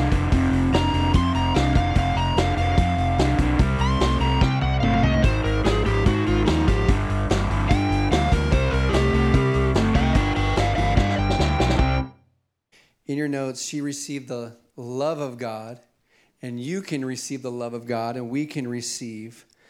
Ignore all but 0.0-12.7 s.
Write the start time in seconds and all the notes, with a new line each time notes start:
0.11 F1 F2 D3, kick, open hi-hat
0.32 F1 F2 C3, kick, open hi-hat
0.51 F1, open hi-hat
0.73 F1 F2 D3 A#5, snare, open hi-hat
0.94 F1 F2 D3, open hi-hat
1.14 F2 C3 C6, kick, open hi-hat
1.35 F1 A#5, open hi-hat
1.54 C2 F2 D3 F5, snare, open hi-hat
1.75 F1 F2 D3 F5, kick, open hi-hat
1.95 F1 F2 C3 F5, kick, open hi-hat
2.15 F1 A#5, open hi-hat
2.36 F1 F2 D3 F5, snare, open hi-hat
2.57 F1 F2 D3 F5, open hi-hat
2.78 F2 C3, kick, open hi-hat
2.97 F1, open hi-hat
3.18 C2 F2 D3, snare, open hi-hat
3.38 B1 F2 D3, kick, open hi-hat
3.59 C2 C3 G3, kick, open hi-hat
3.79 C2 C6, open hi-hat
4.00 C2 C3 A3, snare, open hi-hat
4.20 C2 C3 A3 A#5, open hi-hat
4.41 C3 G3 G5, kick, snare
4.61 C2 F#5, high tom
4.80 G1 C3 A3 F5, mid tom
4.93 mid tom
5.03 C2 C3 A3 D#5, floor tom
5.14 floor tom
5.22 G#1 G#2 D#3 C5, kick, open hi-hat
5.44 G#1 A#4, open hi-hat
5.65 G#1 G#2 F3 G#4, snare, open hi-hat
5.85 G#1 G#2 F3 G4, open hi-hat
6.06 G#2 D#3 F#4, kick, open hi-hat
6.26 G#1 F4, open hi-hat
6.46 D#2 G#2 F3 D#4, snare, open hi-hat
6.67 G#1 G#2 F3 G4, kick, open hi-hat
6.88 G1 G2 D3, kick, open hi-hat
7.09 G1, open hi-hat
7.30 G1 G2 E3, snare, open hi-hat
7.50 G1 G2 E3, open hi-hat
7.69 G2 D3 G5, kick, open hi-hat
7.90 G1, open hi-hat
8.11 D2 G2 E3 F5, snare, open hi-hat
8.32 D2 G2 E3 A#4, kick, open hi-hat
8.52 C2 C3 G3 C5, kick, open hi-hat
8.71 C2 A#4, open hi-hat
8.89 C2 G4, open hi-hat
8.93 C3 A3, snare
9.13 C2 C3 A3, open hi-hat
9.34 C3 G3, kick, open hi-hat
9.54 C2, open hi-hat
9.74 G1 C3 A3, snare, open hi-hat
9.95 C2 C3 A3 D#5 G5, kick, open hi-hat
10.14 G1 G2 D3 A#4 G5, kick, open hi-hat
10.36 G1 A#4 G5, open hi-hat
10.56 G1 G2 E3 D5 F5, snare, open hi-hat
10.75 G1 G2 E3 D5 F5, open hi-hat
10.97 G2 D3 D5 F5, kick, snare
11.09 snare
11.18 G1 G5
11.30 snare
11.38 D2 G2 E3, snare
11.59 B1 G2 E3, snare
11.69 snare
11.78 C2 C3 G3 C4 G5, kick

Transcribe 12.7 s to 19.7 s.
In your notes, she received the love of God, and you can receive the love of God, and we can receive